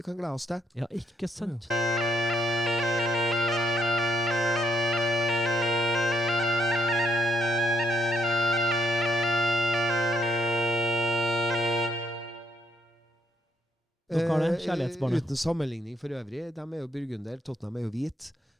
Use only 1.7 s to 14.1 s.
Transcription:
1.70 11.85 A#2 medium
1.70 1.97 C5 medium
1.97 2.30 D5 medium
1.97 2.01 F5 medium
2.30 2.67 D5 medium
2.30 2.33 F5 medium
2.67 2.80 A#4 medium
2.80 2.99 C5 medium
2.80 2.83 D5 medium
2.99 3.06 A#4 medium
3.06 3.15 C5 medium
3.15 3.32 A#4 medium
3.32 3.48 F5 loud
3.48 3.52 D5 medium
3.48 3.57 D#5 medium
3.57 3.65 D5 medium
3.65 3.77 D5 loud
3.77 3.82 G5 medium
3.82 3.98 F5 medium
3.98 4.27 D5 medium
4.27 4.56 C5 medium
4.27 4.31 F5 medium
4.56 4.63 D#5 medium
4.63 4.93 D5 loud
4.93 4.97 F5 medium
4.97 5.29 D5 medium
5.29 5.46 A#4 medium
5.46 5.62 C5 medium
5.62 5.95 A#4 medium
5.95 6.12 C5 loud
6.12 6.28 D5 medium
6.28 6.40 F5 loud
6.40 6.60 F5 loud
6.40 6.43 G5 loud
6.60 6.72 G5 loud
6.72 6.89 F5 medium
6.72 6.75 A#5 medium
6.89 6.99 G#5 loud
6.89 6.93 A#5 loud
6.99 7.05 A#5 medium
7.05 7.41 G#5 loud
7.41 7.58 G5 medium
7.58 7.79 G#5 loud
7.79 7.84 A#5 medium
7.84 7.90 G#5 medium
7.90 8.12 G5 loud
8.12 8.16 A#5 medium
8.16 8.24 G5 medium
8.24 8.53 F5 loud
8.53 8.57 G5 loud
8.57 8.71 F5 loud
8.71 9.02 D5 medium
9.02 9.23 D5 medium
9.02 9.06 F5 medium
9.23 9.74 F5 loud
9.74 9.90 D5 medium
9.90 10.13 C5 medium
10.13 10.23 C5 medium
10.13 10.16 D5 medium
10.23 11.51 A#4 medium
11.51 11.55 C5 medium
11.55 11.85 A#4 medium

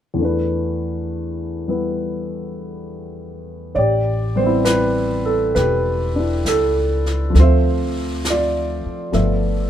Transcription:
0.14 3.74 E2 soft
0.14 3.75 E3 soft
0.19 3.77 A3 soft
0.19 3.78 D4 soft
0.24 1.69 B4 soft
1.67 3.76 G3 soft
1.67 3.76 B3 soft
1.67 3.76 E4 soft
1.67 3.77 B4 soft
3.75 5.52 A1 medium
3.75 5.53 G4 soft
3.75 3.78 C#5 soft
3.75 4.38 D5 medium
3.75 brush sweep soft
4.36 7.34 G3 soft
4.36 7.36 B3 soft
4.36 4.64 C5 medium
4.42 7.36 C4 soft
4.42 6.18 E4 soft
4.65 5.27 B4 medium
4.65 snare soft
4.65 hi-hat pedal soft
5.25 5.57 A4 medium
5.55 6.42 E1 medium
5.55 7.32 G4 soft
5.55 6.41 B4 medium
5.55 brush sweep soft
5.55 snare soft
6.16 7.34 D4 soft
6.16 7.36 E4 soft
6.45 7.31 C#2 medium
6.45 7.32 A4 medium
6.45 snare soft
6.45 hi-hat pedal soft
7.06 snare soft
7.30 9.11 F3 soft
7.30 9.11 A3 soft
7.35 8.82 D2 medium
7.35 9.15 C4 soft
7.35 brush sweep soft
7.35 snare soft
7.39 8.29 F4 soft
7.39 8.30 C5 medium
7.39 9.13 E5 soft
8.25 snare soft
8.25 hi-hat pedal soft
8.30 9.69 F4 soft
8.30 9.69 D5 medium
8.86 muted upright bass stroke soft
9.12 9.69 G1 medium
9.12 9.69 F3 soft
9.12 9.69 A3 soft
9.12 9.69 B3 soft
9.12 9.69 E5 soft
9.12 brush sweep soft
9.12 snare soft

